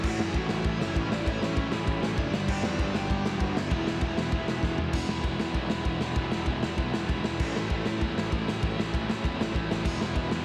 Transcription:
Already playing: A2 E3 A3 C#4 E4 A4
0.03 A1 A2 E3 A3 C#4 E4 F#4, kick, crash
0.08 F#5
0.19 F#2 A2 E3 A3 C#4 E4, snare
0.23 G#4 G#5
0.33 A1 A2 E3 A3 C#4 E4 F#4 F#5, kick, ride
0.49 A1 A2 E3 A3 C#4 E4, snare
0.64 A1 A2 E3 A3 C#4 E4 E5, kick, ride
0.80 F#1 A2 E3 A3 C#4 E4 E5, snare
0.95 A1 A2 E3 A3 C#4 E4 C#5, kick, ride
1.09 A2 E3 A3 C#4 D4 E4 D5, snare
1.23 A1 A2 E3 A3 C#4 E4 E5, kick, ride
1.28 E4
1.39 A1 A2 E3 A3 C#4 E4
1.43 C#4 C#5, snare
1.53 A1 A2 E3 A3 C#4 E4, kick, ride
1.58 E3 A3
1.69 A1 A2 E3 A3 C#4 E4, snare
1.74 A2 E3
1.85 A1 A2 E3 A3 C#4 E4, kick, ride
2.00 A1 A2 E3 A3 C#4 E4, snare
2.04 A2
2.15 F#1 A2 E3 A3 C#4 D4 E4, kick, ride
2.19 D5
2.31 G1 G2 D3 G3 B3 D4, snare
2.36 B3 D4
2.46 G1 G2 D3 G3 B3 D4 G4 G5, kick, crash
2.61 E2 G2 D3 G3 B3 D4 A4 A5, snare
2.78 G1 G2 D3 G3 B3 D4, kick, ride
2.92 G1 G2 D3 G3 B3 D4 G4 G5, snare
2.96 G2
3.08 G1 G2 D3 G3 B3 D4, kick, ride
3.22 E1 G2 D3 G3 B3 D4, snare
3.27 G2
3.39 G1 G2 D3 G3 B3 D4 F#4 F#5, kick, ride
3.56 G2 D3 G3 B3 D4 E4 E5, snare
3.70 E1 E2 B2 E3 G#3 B3 E4, kick, ride
3.87 E1 E3 G#3 B3 E4, snare
4.01 E1 E3 G#3 B3 E4, kick, ride
4.17 E1 E2 B2 E3 G#3 B3 E4, snare
4.31 E1 E3 G#3 B3 E4, kick, ride
4.48 E1 E3 G#3 B3 E4, snare
4.62 E1 E2 B2 E3 G#3 B3 E4, kick, snare
4.78 E1 E3 G#3 B3 E4, floor tom
4.93 E1 E2 B2 E3 G#3 B3 E4, kick, crash
5.08 E1 E2 B2 E3 G#3 B3 E4, snare
5.23 E1 E2 B2 E3 G#3 B3 E4, kick, ride
5.39 E2 B2 E3 G#3 B3 E4, snare
5.54 B1 E2 B2 E3 G#3 B3 E4, kick, ride
5.70 E1 E2 B2 E3 G#3 B3 E4, snare
5.85 E1 E2 B2 E3 G#3 B3 E4, kick, ride
6.01 E1 E2 B2 E3 G#3 B3 E4, snare
6.16 E1 E2 B2 E3 G#3 B3 E4, kick, ride
6.31 E1 E2 B2 E3 G#3 B3 E4, snare
6.46 E1 E2 B2 E3 G#3 B3 E4, kick, ride
6.63 E2 B2 E3 G#3 B3 E4, snare
6.77 B1 E2 B2 E3 G#3 B3 E4, kick, ride
6.93 E1 E2 B2 E3 G#3 B3 E4, snare
7.09 E1 E2 B2 E3 G#3 B3, kick, ride
7.13 E4
7.24 E1 E2 B2 E3 G#3 B3 E4, snare
7.40 A1 A2 E3 A3 C#4 E4, kick, crash
7.56 A1 A2 E3 A3 C#4 E4, snare
7.70 A1 A2 E3 A3 C#4 E4, kick, ride
7.86 A2 E3 A3 C#4 E4, snare
8.01 E2 A2 E3 A3 C#4 E4, kick, ride
8.17 A1 A2 E3 A3 C#4 E4, snare
8.32 A1 A2 E3 A3 C#4 E4, kick, ride
8.46 A1 A2 E3 A3 C#4 E4, snare
8.62 A1 A2 E3 A3 C#4 E4, kick, ride
8.77 A1 A2 E3 A3 C#4 E4, snare
8.93 A1 A2 E3 A3 C#4 E4, kick, ride
9.08 A2 E3 A3 C#4 E4, snare
9.24 E2 A2 E3 A3 C#4 E4, kick, ride
9.38 A1 A2 E3 A3 C#4 E4, snare
9.52 A1 A2 E3 A3 C#4 E4, kick, ride
9.69 A1 A2 E3 A3 C#4 E4, snare
9.82 E1 E3 G#3 B3 E4, kick, crash
9.86 E2 B2 E3 E4
9.99 E1 E2 B2 E3 G#3 B3 E4, snare
10.14 E1 E2 E3 G#3 B3 E4, kick, ride
10.18 B2 E3
10.29 E2 B2 E3 G#3 B3 E4, snare
10.33 E2

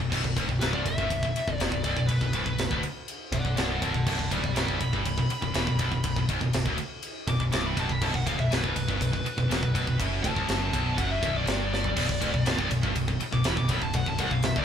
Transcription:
0.00 B0 B1, kick
0.11 B0 B1, kick, crash
0.24 B0 B1, kick
0.36 D1 D2, kick, ride
0.49 B0 B1, kick
0.60 B0 B1 B4, snare, ride
0.73 C1 C2 D5, kick
0.85 B0 B1 E5, kick, ride
0.98 G1 G2, kick
1.10 B0 B1, kick, ride
1.22 B0 B1, kick
1.34 muted picked electric bass stroke, muted distorted electric guitar stroke, ride
1.47 B0 B1, kick
1.54 D5
1.59 E1 E2, snare, ride
1.72 B0 B1, kick
1.84 B0 B1 D5, kick, ride
1.96 B0 B1, kick
2.07 B0 B1 B4, kick, ride
2.21 B0 B1, kick
2.33 C1 C2 B4, kick, ride
2.46 B0 B1, kick
2.58 B0 B1, snare, ride
2.70 D1 D2, kick
2.83 ride
3.08 ride
3.32 B0 B1 D5 F#5, kick, ride
3.45 B0 B1, kick
3.56 C1 C2 D5 F#5, snare, ride
3.82 B0 B1 F#5 A5, kick, ride
3.94 B0 B1, kick
4.06 B0 B1 F#5 A5, kick, crash
4.19 B0 B1, kick
4.31 D1 D2 D5 B5, kick, ride
4.44 B0 B1, kick
4.55 B0 B1 D5 B5, snare, ride
4.68 C1 C2, kick
4.80 B0 B1 B5, kick, ride
4.93 G1 G2, kick
5.05 B0 B1, kick, ride
5.17 B0 B1, kick
5.28 muted picked electric bass stroke, muted distorted electric guitar stroke, ride
5.42 B0 B1, kick
5.53 E1 E2, snare, ride
5.67 B0 B1, kick
5.79 B0 B1, kick, ride
5.91 B0 B1, kick
6.04 B0 B1, kick, ride
6.16 B0 B1, kick
6.28 C1 C2, kick, ride
6.41 B0 B1, kick
6.53 B0 B1, snare, ride
6.65 D1 D2, kick
6.78 ride
7.03 ride
7.27 B0 B1 D6, kick, ride
7.40 B0 B1, kick
7.52 C1 C2 D6, snare, ride
7.66 B5
7.77 B0 B1 A5, kick, ride
7.89 B0 B1 B5, kick
8.01 B0 B1 A5, kick, crash
8.14 B0 B1 F#5, kick
8.27 D1 D2 F5, kick, ride
8.38 B0 B1 E5, kick
8.51 B0 B1 B4, snare, ride
8.63 C1 C2, kick
8.76 B0 B1, kick, ride
8.88 G1 G2, kick
9.01 B0 B1, kick, ride
9.13 B0 B1, kick
9.25 muted picked electric bass stroke, muted distorted electric guitar stroke, ride
9.38 B0 B1, kick
9.49 E1 E2, snare, ride
9.62 B0 B1, kick
9.75 B0 B1, kick, ride
9.87 B0 B1, kick
10.00 F#1 F#2, kick, ride
10.23 D1 D2 A5, kick, ride
10.36 C1 C2, kick
10.49 F#1 F#2, snare, ride
10.73 B0 B1, kick, ride
10.98 F#1 F#2 F#5, kick, ride
11.10 E5
11.22 B0 B1, kick, ride
11.36 D5
11.47 G1 G2, snare, ride
11.74 D5, snare
11.84 floor tom
11.96 B0 B1, kick, crash, splash
12.09 B0 B1, kick
12.21 D1 D2, kick, ride
12.34 B0 B1, kick
12.45 B0 B1, snare, ride
12.58 C1 C2, kick
12.71 B0 B1, kick, ride
12.83 G1 G2, kick
12.95 B0 B1, kick, ride
13.07 B0 B1, kick
13.20 muted distorted electric guitar stroke, muted picked electric bass stroke, ride
13.32 B0 B1 D6, kick
13.44 E1 E2 B5, snare, ride
13.57 B0 B1 D6, kick
13.69 B0 B1 B5, kick, ride
13.81 B0 B1 A5, kick
13.93 B0 B1 F#5, kick, ride
14.06 B0 B1 A5, kick
14.18 C1 C2 F#5, kick, ride
14.31 B0 B1 F5, kick
14.43 B0 B1 E5, snare, ride
14.56 D1 D2 D5, kick

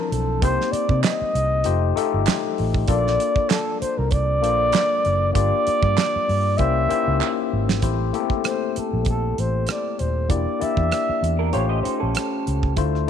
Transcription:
Already playing: F3 C4 D4 E4 A#4 A5
0.11 B1 A4, closed hi-hat
0.41 C2 A#3 C4 D#4 G4 C5, kick, closed hi-hat
0.61 snare
0.72 D5, muted fingered electric bass stroke, closed hi-hat
0.89 C3, kick
1.03 D#5, snare, clap, closed hi-hat
1.21 muted fingered electric bass stroke
1.35 C2, closed hi-hat
1.64 F1 A3 D#4 F4 G4 C5, closed hi-hat
1.96 A3 D#4 F4 G4 A4, closed hi-hat
2.14 G1
2.26 snare, clap, closed hi-hat
2.58 A1, open hi-hat
2.74 kick
2.88 A#1 A#3 D4 F4 A4 D5, kick, closed hi-hat
3.07 snare
3.20 closed hi-hat
3.36 kick
3.49 A4, snare, clap, closed hi-hat
3.81 C5, muted fingered electric bass stroke, closed hi-hat
3.98 C2 A#4
4.11 D5, kick, closed hi-hat
4.42 A#1 A#3 D4 F4 A4 C5, closed hi-hat
4.50 D5
4.72 snare, clap, closed hi-hat
5.05 F#1, closed hi-hat
5.33 G1 A#3 D4 F4 G4 D5, kick, closed hi-hat
5.67 muted fingered electric bass stroke, closed hi-hat
5.83 G2, kick
5.97 snare, clap, closed hi-hat
6.16 muted fingered electric bass stroke
6.29 G2, open hi-hat
6.58 C2 A#3 C#4 E4 G4 C5 E5, kick, closed hi-hat
6.89 A#3 C#4 D#4 G4 C5, closed hi-hat
6.96 E4
7.08 C#2
7.21 clap
7.53 G#1
7.69 snare
7.81 A1 A3 C4 E4 G4 C5, kick, closed hi-hat
8.13 A3 A#3 E4 G4 A4, closed hi-hat
8.20 C4
8.30 kick
8.44 C5, cross-stick, closed hi-hat
8.76 A4, muted fingered electric bass stroke, closed hi-hat
8.93 A#1
9.05 A4, kick, closed hi-hat
9.38 A1 C5, closed hi-hat
9.67 cross-stick, closed hi-hat
9.71 D5
9.99 D#1 C5, closed hi-hat
10.29 E1 A#3 D4 E4 G4 D5, kick, closed hi-hat
10.60 A#3 D4 E4 G4 D5 E5, muted fingered electric bass stroke, closed hi-hat
10.77 E2, kick
10.92 cross-stick, closed hi-hat
11.09 muted fingered electric bass stroke
11.23 E2, closed hi-hat
11.39 D4 A#4
11.53 A1 A3 C#4 F4 G4 C5 C#5, closed hi-hat
11.69 G4 D#5
11.83 D#4 C5, closed hi-hat
12.00 A#1 C#4 A4
12.15 cross-stick, closed hi-hat
12.47 C#2, closed hi-hat
12.63 kick
12.76 D2 A3 D4 E4 F4 C5, kick, closed hi-hat
12.95 cross-stick

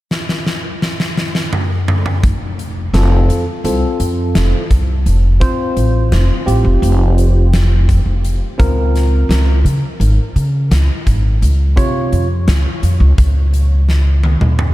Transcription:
0.11 snare
0.29 snare
0.46 snare
0.82 snare
1.00 snare
1.17 snare
1.35 snare
1.53 mid tom
1.88 mid tom
2.06 mid tom
2.24 F1, kick, closed hi-hat
2.59 closed hi-hat
2.94 F1 C4 F4 A4, snare, closed hi-hat
3.29 F2, closed hi-hat
3.64 C2 C4 F4 A4, closed hi-hat
4.00 F2, closed hi-hat
4.35 F1, snare, closed hi-hat
4.71 C2, kick, closed hi-hat
5.06 F1, closed hi-hat
5.40 C4 F4 C5, kick, closed hi-hat
5.77 A1, closed hi-hat
6.12 F1, snare, closed hi-hat
6.46 A1 C4 F4 G4, closed hi-hat
6.65 F1
6.82 F1, closed hi-hat
7.18 closed hi-hat
7.53 snare, closed hi-hat
7.89 kick, closed hi-hat
8.06 F1
8.25 closed hi-hat
8.58 C#2 C4 F4 A#4, kick, closed hi-hat
8.95 snare, closed hi-hat
9.29 C#2, snare, closed hi-hat
9.65 C#3, closed hi-hat
10.00 G#1, closed hi-hat
10.36 C#3, closed hi-hat
10.71 C#2, snare, closed hi-hat
11.07 G#1, kick, closed hi-hat
11.42 C#2, closed hi-hat
11.76 C3 F4 C#5, kick, closed hi-hat
12.12 F2, closed hi-hat
12.48 C#2, snare, closed hi-hat
12.83 F2, closed hi-hat
13.00 C#2
13.18 C#2, kick, closed hi-hat
13.54 closed hi-hat
13.89 snare
14.24 high tom
14.41 D#2, mid tom
14.59 mid tom

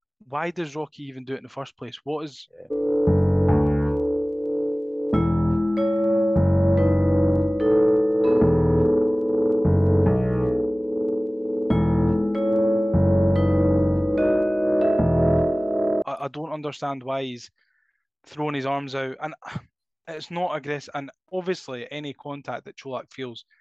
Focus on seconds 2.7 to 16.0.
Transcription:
Already playing: D4 A4 B4
3.07 F#1
3.49 D2
5.13 E1 G#3 E4
5.77 E4 C#5
6.36 F#1
6.78 D#4 B4
7.60 D#4 A4
8.24 B3 G#4
8.41 E1
9.65 F#1
10.06 B1
11.70 E1 G#3 E4
12.35 E4 C#5
12.94 F#1
13.36 D#4 B4
14.18 F#4 D#5
14.81 G#4 E5
14.99 E1

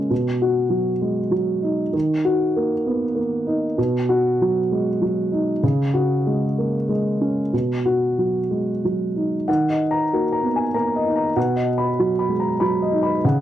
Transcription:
Already playing: C#3 G#3 A#3 C#4 F#4
0.10 B2
0.42 F#4
0.70 F#3
1.01 G#3
1.31 F#3
1.62 D#4
1.93 D#3
2.25 F#4
2.56 A#3
2.87 B3
3.15 A#3
3.47 D#4
3.78 B2
4.09 F#4
4.41 F#3
4.71 G#3
5.02 F#3
5.32 D#4
5.63 C#3
5.94 F#4
6.27 G#3
6.58 A#3
6.89 G#3
7.21 C#4
7.53 B2
7.86 F#4
8.18 F#3
8.51 G#3
8.85 F#3
9.16 D#4
9.48 D#3 F#5
9.70 D#5
9.91 A#5
10.13 A#3 F#4
10.32 A#5
10.43 B3
10.56 G#5
10.74 A#3 A#5
10.96 D#5
11.06 D#4
11.16 A#5
11.36 B2 F#5
11.56 D#5
11.78 B5
11.99 F#3 F#4
12.19 B5
12.29 G#3
12.40 A#5
12.60 F#3 B5
12.82 D#5
12.92 D#4
13.03 B5
13.25 C#3 F#5

